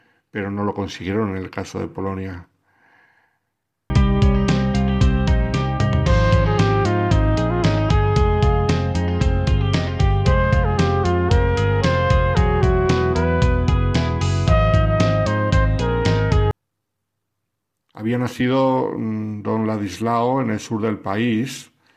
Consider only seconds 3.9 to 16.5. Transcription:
<<
  \new Staff \with { instrumentName = "Trumpet" } { \time 4/4 \key aes \major \tempo 4 = 114 r1 | c''8. aes'16 g'8 f'8 ees'8. f'16 ees'8 aes'8~ | aes'4. r2 r8 | c''8. aes'16 g'8 f'8 bes'4 c''4 |
gis'8 fis'4 b'4 r4. | ees''8. ees''8. c''8 c''8 bes'4 aes'8 | }
  \new Staff \with { instrumentName = "Clean electric guitar" } { \time 4/4 \key aes \major <g c' ees' g'>8 des'16 ees'16 c'8 f'16 g'16 c'8 ees'8 g'8 ees'8 | f8 des'16 ees'16 c'8 ees'8 c'8 aes'8 des'16 ees'16 aes'8 | aes8 f'8 c'8 ees'16 f'16 c'8 f'16 g'16 ees'16 f'16 g'8 | aes8 f'8 c'8 f'8 c'8 aes'8 f'8 aes'8 |
fis8 e'8 b8 e'8 b8 gis'8 e'8 gis'8 | f8 ees'8 c'8 ees'8 c'8 aes'8 ees'8 aes'8 | }
  \new Staff \with { instrumentName = "Picked electric bass" } { \clef bass \time 4/4 \key aes \major c,8 c,8 c,8 c,8 c,8 bes,,8 c,8 c,8 | aes,,8 aes,,8 aes,,8 aes,8 aes,,8 bes,,8 aes,,8 g,,8 | f,,8 f,,8 f,,8 f,8 f,,8 g,,8 f,,8 g,,8 | f,,8 f,,8 f,,8 f,8 f,,8 g,,8 f,,8 f,,8 |
e,,8 e,,8 e,,8 e,8 e,,8 fis,,8 e,,8 fis,,8 | aes,,8 aes,,8 aes,,8 aes,8 aes,,8 bes,,8 aes,,8 g,,8 | }
  \new DrumStaff \with { instrumentName = "Drums" } \drummode { \time 4/4 <hh bd>8 <hh bd>8 <hh sn>8 hh8 <hh bd>8 <hh bd>8 <hh sn>8 <hh toml>16 tomfh16 | <cymc hh bd>8 <hh bd>8 <hh sn>8 hh8 <hh bd>8 hh8 <hh sn>8 <hh bd>8 | <hh bd>8 <hh bd>8 <hh sn>8 hh8 <hh bd>8 <hh bd>8 <hh sn>8 <hh bd>8 | <hh bd>8 <hh bd>8 <hh sn>8 hh8 <hh bd>8 hh8 <hh sn>8 <hh bd>8 |
<hh bd>8 <hh bd>8 <hh sn>8 hh8 <hh bd>8 <hh bd>8 <hh sn>8 hho8 | <hh bd>8 <hh bd>8 <hh sn>8 hh8 <hh bd>8 hh8 <hh sn>8 <hh bd>8 | }
>>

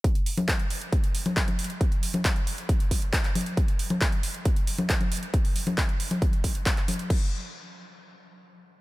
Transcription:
\new DrumStaff \with { instrumentName = "Drums" } \drummode { \time 4/4 \tempo 4 = 136 <hh bd>16 hh16 hho16 <cgho hh>16 <hc hh bd>16 hh16 hho16 hh16 <hh bd>16 hh16 hho16 <cgho hh>16 <hc hh bd>16 <cgho hh>16 hho32 hh32 hh16 | <hh bd>16 hh16 hho16 <cgho hh>16 <hc hh bd>16 hh16 hho16 hh16 <hh bd>16 hh16 <hho bd>16 hh16 <hc hh bd>16 <hc hh>16 <cgho hho>32 hh32 hh16 | <hh bd>16 hh16 hho16 <cgho hh>16 <hc hh bd>16 hh16 hho16 hh16 <hh bd>16 hh16 hho16 <cgho hh>16 <hc hh bd>16 <cgho hh>16 hho32 hh32 hh16 | <hh bd>16 hho16 hho16 <cgho hh>16 <hc hh bd>16 hh16 hho16 <cgho hh>16 <hh bd>16 hh16 <hho bd>16 hh16 <hc hh bd>16 <hc hh>16 <cgho hho>32 hh32 hh16 |
<cymc bd>4 r4 r4 r4 | }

